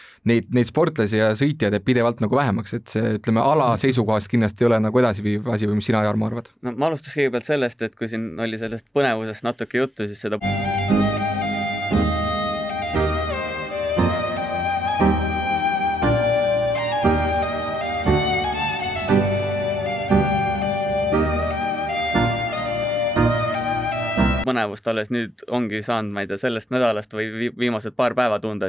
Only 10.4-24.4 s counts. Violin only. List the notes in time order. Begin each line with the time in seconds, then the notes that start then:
Already playing: F5
10.64 G5
10.77 F5
10.90 D#5
11.16 G5
11.41 F5
11.92 D#5
12.69 G5
12.82 F5
12.95 D#5
13.33 C5
13.72 D5
13.98 D#5
14.36 G5
14.49 G5
14.87 G#5
14.99 G5
16.02 D5
16.75 A#5 C6
16.91 G#5
17.03 G5
17.42 D#5
17.81 F5
18.06 F#5
18.44 G#5
18.56 A5
18.82 F#5
18.95 E5
19.08 D5
19.86 F5
20.11 G5
20.61 D5
21.12 D#5
21.50 G5
21.88 F5
22.52 D#5
22.65 D5
23.15 D#5
23.54 G5
23.92 E5